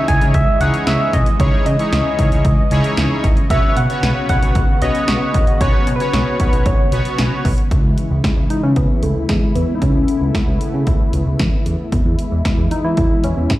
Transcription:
Already playing: C#3 E3 G#3 C#4 D#4 E4 G#4 C#5 D#5
0.08 C#2 G#5, kick, closed hi-hat
0.21 C#2, closed hi-hat
0.34 C#2 E5, kick, closed hi-hat
0.61 C#2 C#4 D#4 E4 G#4 C#5 F#5, closed hi-hat
0.74 closed hi-hat
0.87 C#2 E5, snare, closed hi-hat
1.13 B1 D#5, kick, closed hi-hat
1.26 closed hi-hat
1.40 C#2 C#4 D#4 E4 G#4 C#5, kick, closed hi-hat
1.66 C#3 D#5, closed hi-hat
1.79 C#4 D#4 E4 G#4 C#5, closed hi-hat
1.92 C#2, snare, closed hi-hat
2.19 C#2, kick, closed hi-hat
2.32 C#2, closed hi-hat
2.45 C#2, kick, closed hi-hat
2.71 C#2 C#4 D#4 E4 G#4 C#5, closed hi-hat
2.84 closed hi-hat
2.97 C#2, snare, closed hi-hat
3.24 A1, kick, closed hi-hat
3.37 closed hi-hat
3.50 B1 F#3 B3 C#4 F#4 B4 C#5 E5, kick, closed hi-hat
3.76 B2 F#5, closed hi-hat
3.90 B3 C#4 F#4 B4 C#5, closed hi-hat
4.03 B1, snare, closed hi-hat
4.29 B1 F#5, kick, closed hi-hat
4.42 B1, closed hi-hat
4.55 B1, kick, closed hi-hat
4.82 B1 B3 C#4 F#4 B4 C#5 D#5, closed hi-hat
4.95 closed hi-hat
5.08 B1, snare, closed hi-hat
5.34 A1, kick, closed hi-hat
5.47 closed hi-hat
5.61 B1 B3 C#4 F#4 B4 C#5, kick, closed hi-hat
5.87 B2, closed hi-hat
5.96 B4
6.00 B3 C#4 F#4 B4 C#5, closed hi-hat
6.13 B1 C#5, snare, closed hi-hat
6.40 B1, kick, closed hi-hat
6.49 B4
6.53 B1, closed hi-hat
6.66 B1 C#5, kick, closed hi-hat
6.92 B1 B3 C#4 F#4 B4 C#5, closed hi-hat
7.05 closed hi-hat
7.18 B1, snare, closed hi-hat
7.45 B1, kick, open hi-hat
7.58 closed hi-hat
7.71 C#2 C#3 E3 G#3 E4, kick, closed hi-hat
7.84 C#2
7.98 closed hi-hat
8.11 C#2
8.24 kick, snare, closed hi-hat
8.37 C#2
8.50 D#4, closed hi-hat
8.63 C#3 C#4
8.76 C#2 B3, kick, closed hi-hat
9.03 C#2 A3, closed hi-hat
9.16 C#2
9.29 E2 G#3, kick, snare, closed hi-hat
9.55 E2 B3, closed hi-hat
9.75 D#4
9.82 C#2 C#3 A3 B3 C#4, kick, closed hi-hat
9.95 C#2
10.08 closed hi-hat
10.21 C#2
10.35 kick, snare, closed hi-hat
10.48 C#2
10.61 closed hi-hat
10.74 C#3
10.87 C#2, kick, closed hi-hat
11.13 C#2, closed hi-hat
11.27 C#2
11.39 E2, kick, snare, closed hi-hat
11.66 E2, closed hi-hat
11.92 E2 B2 E3 G#3 E4, kick, closed hi-hat
12.05 E2
12.19 closed hi-hat
12.32 E2
12.45 kick, snare, closed hi-hat
12.58 E2
12.71 D#4, closed hi-hat
12.84 E3 E4
12.97 E2, kick, closed hi-hat
13.24 E2 C#4, closed hi-hat
13.37 E2
13.50 G#2, kick, snare, closed hi-hat

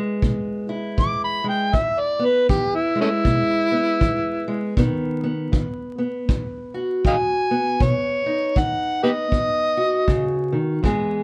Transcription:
Already playing: E3 G#3 B3 E4
0.22 B2, kick
0.69 E4
0.98 E3 D6, kick
1.25 B5
1.44 G#3
1.49 G5
1.74 E2 E5, kick
2.00 D5
2.19 B3
2.26 B4
2.49 E3 G4, kick
2.75 E4
2.95 G#3
3.01 A3 C#4 E4
3.25 B2, kick
3.72 B3
4.01 E3, kick
4.48 G#3
4.77 B2 D#3 B3, kick
5.24 B3
5.52 D#3, kick
5.98 B3
6.29 F#2, kick
6.74 F#4
7.05 D#3 D#5 F5 G#5, kick
7.51 B3
7.80 B2 C#5, kick
8.26 D#4
8.56 D#3 F#5, kick
9.03 B3 G4 B4 D#5
9.32 F#2, kick
9.77 F#4
10.07 C#3, kick
10.52 D#3
10.83 E2 E3 G#3 B3 G#4, kick

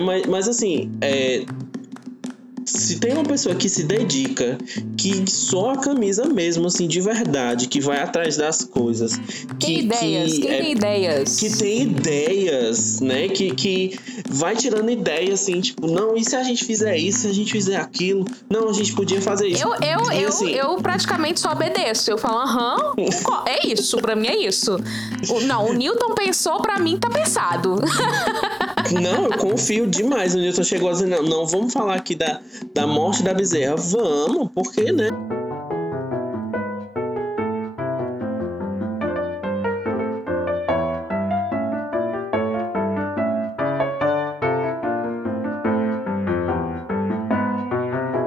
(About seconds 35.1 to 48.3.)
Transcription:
35.10 A2
35.30 B2 A4
35.51 D3
35.70 E3 G#4
35.92 C3
36.11 B2 E4
36.34 A2
36.53 G#2 B4
36.96 B2 A4
37.16 G#4
37.38 A2 A4
37.78 C3 E4
37.99 B2
38.21 A2 C4
38.40 F2
38.60 G2
38.81 A2
39.01 F2 D4 D5
39.08 C5
39.16 D5
39.43 G2 C5
39.64 A#4
39.85 A2 C4 A4
39.93 G4
39.99 A4
40.27 F2 D4 C5
40.47 D5
40.68 E2 E4 C#5
41.10 G2 E5
41.31 F5
41.51 A2 C#4 E5
41.72 D4
41.93 A#2 E4 D5
42.13 G4
42.33 A2 A4 C#5
42.54 F4
42.75 G2 E4 A4
42.96 D4
43.17 A2 C#4 E5
43.58 C#3 E4 D5
43.80 C#5
44.01 D3 D4 D5
44.42 C3 F4 A4
44.63 E4
44.83 A#2 D4 F4
45.04 A#3
45.25 A2 C4
45.44 D4
45.64 A2 C4 A4
46.06 G2
46.27 F2
46.48 E2 G4
46.89 G2 A4
47.10 A2
47.30 G#2 B3 B4
47.71 B2
47.92 C3
48.13 B2 E4 G#4

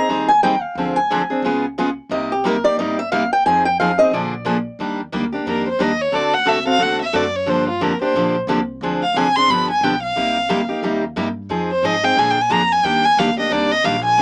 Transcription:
Already playing: A#5
0.09 D#2 D#3 G3 C4 D#4 G#4
0.28 G#5
0.43 D#3 G3 C4 D#4 G#4 G5
0.62 F5
0.75 D2 D3 F3 C4 D4 G#4
0.96 G#5
1.10 D3 F3 C4 D4 G#4
1.30 C4 D4 G#4
1.42 C#2 C#3 G#3 B3 F4 G#4
1.78 C#3 G#3 B3 F4 G#4
2.09 C2 C3 G3 A#3 D#4 G4 D#5
2.32 G4
2.44 C3 G3 A#3 D#4 G4 A#4
2.64 A#3 D#4 G4 D5
2.77 G1 C3 G3 A#3 D#4 G4 D#5
2.99 E5
3.12 C3 G3 A#3 D#4 G4 F5
3.33 G5
3.46 F2 F3 C4 D#4 G#4 G#5
3.65 G5
3.80 F3 C4 D#4 G#4 F5
3.98 C4 D#4 G#4 D#5
4.12 A#1 D3 F3 A#3 D4 G#4 D5
4.45 D3 F3 A#3 D4 G#4
4.79 D#2 D#3 G3 A#3 D4 G4
5.12 D2 D#3 G3 A#3 D4 G4
5.32 A#3 D4 G4
5.46 F2 D#3 G3 A#3 D4 G4 A#4
5.68 C5
5.79 D#2 D#3 G3 A#3 D4 G4 D#5
6.01 C#5
6.12 D2 D3 A3 C4 F#4 A4 D5
6.34 F#5
6.45 C2 D3 A3 C4 F#4 A4 E5
6.65 C4 F#4 A4 F5
6.79 E2 D3 A3 C4 F#4 A4
6.83 F#5
7.02 E5
7.13 F#2 D3 A3 C4 F#4 A4 D5
7.36 C#5
7.46 G2 D3 F3 A#3 D4 G4 C5
7.69 F4
7.81 F2 D3 F3 A#3 D4 G4 A#4
8.00 A#3 D4 G4 C5, muted upright bass stroke
8.14 A#1 D3 F3 A#3 D4 G4
8.47 C2 D3 F3 A#3 D4 G4
8.81 D2 D3 F3 C4 D4 G#4
9.03 F5
9.14 C2 D3 F3 C4 D4 G#4 G#5
9.36 C4 D4 G#4 C6
9.48 G1 D3 F3 B3 D4 G4 B5
9.71 G#5
9.81 B1 D3 F3 B3 D4 G4 G5
10.03 F5
10.16 C2 C3 G3 A#3 D#4 G4
10.49 D2 C3 G3 A#3 D#4 G4
10.69 A#3 D#4 G4, muted upright bass stroke
10.83 D#2 C3 G3 A#3 D#4 G4
11.16 G2 C3 G3 A#3 D#4 G4
11.49 F2 F3 C4 D#4 G#4
11.72 C5
11.83 G#2 F3 C4 D#4 G#4 D#5
12.03 C4 D#4 G#4 G5
12.17 A#2 D3 F3 A#3 D4 G#4 G#5
12.31 G5
12.41 G#5
12.50 F2 D3 F3 A#3 D4 G#4 A#5
12.72 G#5
12.83 D#2 D#3 G3 A#3 D4 G4 G5
13.05 G#5
13.17 D2 D#3 G3 A#3 D4 G4 F5
13.37 A#3 D4 G4 D#5
13.50 C2 D#3 G3 A#3 D4 G4 D5
13.71 D#5
13.84 A#1 D#3 G3 A#3 D4 G4 F5
14.05 G#5
14.18 F1 F3 C4

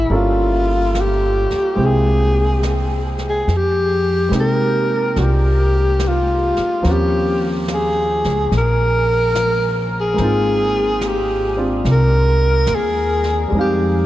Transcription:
Already playing: B3 C#4 E4 F#4 D#5
0.10 G1 G3 A#3 C#4 F4 A4, brush sweep
0.16 F4
0.95 snare, hi-hat pedal
1.01 G4
1.51 muted upright bass stroke, snare
1.75 C2 G#3 A#3 C4 E4 G5
1.80 brush sweep
1.85 G#4
2.63 snare, hi-hat pedal
3.18 snare
3.30 G#4
3.48 F2, brush sweep, snare
3.56 G4
4.29 C3 G#3 A#3 C4, snare, hi-hat pedal
4.33 D#4 G4
4.40 A#4
5.16 C2 A#3 D4 F4 F#4, brush sweep, snare
5.24 G4
6.00 snare, hi-hat pedal
6.08 F4
6.56 muted upright bass stroke, snare
6.83 D#2 F3 A#3 C4 C#4 F4, brush sweep, snare
6.92 G4
7.68 snare, hi-hat pedal
7.74 G#4
8.24 C#2, snare
8.52 A#1, brush sweep, snare
8.58 A#4
9.35 snare, hi-hat pedal
10.01 G#4
10.14 G#3 A#3
10.18 G#1 C4 D#4, brush sweep, snare
10.23 F4
11.01 snare, hi-hat pedal
11.07 G4
11.56 C4 D4 F4
11.85 C2, brush sweep, snare
11.91 A#4
12.67 D#2, snare, hi-hat pedal
12.75 G#4
13.24 snare
13.48 G3 G#3, brush sweep
13.52 F2 C4 D#4
13.59 G4 F5

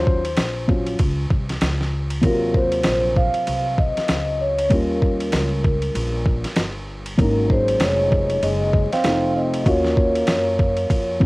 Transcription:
Already playing: D#2 F#3 C#4 F4 C5
0.07 kick
0.25 ride
0.37 A#1, snare, hi-hat pedal, ride
0.68 F#3 C#4 F4, kick
0.86 ride
0.99 C#2, kick, ride
1.30 C2, kick
1.49 snare, ride
1.61 C#2, snare, hi-hat pedal, ride
1.81 snare
2.10 ride
2.21 D#2 C3 F#3 A#3 F4 A#4, kick, ride
2.54 C5, kick
2.72 ride
2.83 A#1, snare, hi-hat pedal, ride
3.16 F5, kick
3.34 muted upright bass stroke, ride
3.47 C2, ride
3.78 D#5, kick
3.97 muted upright bass stroke, snare, ride
4.08 C#2, snare, hi-hat pedal, ride
4.41 C#5
4.58 ride
4.69 D#2 G3 A#3 C#4 F4 A#4, kick, ride
5.02 kick
5.20 ride
5.32 C#2, snare, hi-hat pedal, ride
5.64 kick
5.82 ride
5.95 A#1, ride
6.26 kick
6.44 muted upright bass stroke, snare, ride
6.56 G1, snare, hi-hat pedal, ride
7.06 ride
7.17 G#1 F#3 A#3 C#4 A#4, kick, ride
7.21 D#4
7.50 G#3 C5, kick
7.68 ride
7.80 F1 G#3 C#5, snare, hi-hat pedal, ride
8.12 kick
8.30 ride
8.43 F#1 G#3 D#5, ride
8.73 kick
8.92 C4 F5, muted upright bass stroke, snare, ride
9.04 F1 F3 A3 C4 D#4, snare, hi-hat pedal, ride
9.36 C4 D#5
9.54 ride
9.64 D#2 A#3 C#4 F4 F#4 C#5, kick, ride
9.85 snare
9.97 kick
10.15 ride
10.27 F#2, snare, hi-hat pedal, ride
10.59 kick
10.77 ride
10.90 F2, kick, ride
11.20 F#3 A#3 C#4 F4, kick

